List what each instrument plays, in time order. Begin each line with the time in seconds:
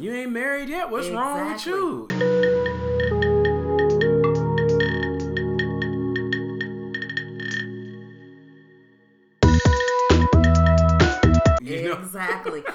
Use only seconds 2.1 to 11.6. Already playing: ambient pad C3 F3 F#3 D#4 G#4
2.21 ambient pad E2, soft synth lead B4, high woodblock
2.28 ambient pad A#2 G#3
2.40 ambient pad D#3, high woodblock
2.66 high woodblock
2.81 ambient pad C#4 F#4
3.00 high woodblock
3.04 high woodblock
3.07 soft synth lead G#4, high woodblock
3.22 high woodblock
3.45 high woodblock
3.79 high woodblock
3.90 open hi-hat
4.01 soft synth lead A#4, high woodblock
4.24 high woodblock
4.35 open hi-hat
4.58 high woodblock
4.69 open hi-hat
4.80 high woodblock
4.83 high woodblock
4.89 high woodblock
4.91 high woodblock
4.94 high woodblock
4.97 high woodblock
5.00 high woodblock
5.03 high woodblock
5.20 open hi-hat
5.37 high woodblock
5.59 high woodblock
5.82 high woodblock
6.16 high woodblock
6.33 high woodblock
6.61 high woodblock
6.95 high woodblock
7.02 high woodblock
7.10 high woodblock
7.17 high woodblock
7.40 high woodblock
7.43 high woodblock
7.45 high woodblock
7.48 open hi-hat, high woodblock
7.51 high woodblock
7.54 high woodblock
7.57 high woodblock
7.59 high woodblock
9.43 acid bass E2, soft synth lead B4, kick, closed hi-hat, crash, high woodblock
9.48 high woodblock
9.54 closed hi-hat, high woodblock
9.60 high woodblock
9.65 kick, closed hi-hat, high woodblock
9.73 closed hi-hat, high woodblock
9.80 high woodblock
9.88 closed hi-hat, high woodblock
9.99 closed hi-hat
10.10 acid bass E2, snare, closed hi-hat
10.22 closed hi-hat, high woodblock
10.33 acid bass E2, soft synth lead E5, kick, closed hi-hat
10.44 closed hi-hat, high woodblock
10.55 closed hi-hat
10.67 high woodblock
10.78 closed hi-hat
10.89 closed hi-hat
11.00 soft synth lead F#5, kick, snare, high woodblock
11.12 open hi-hat
11.23 acid bass E2, soft synth lead E5, kick, closed hi-hat, high woodblock
11.34 closed hi-hat
11.46 kick, closed hi-hat, high woodblock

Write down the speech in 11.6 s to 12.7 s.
You know. exactly.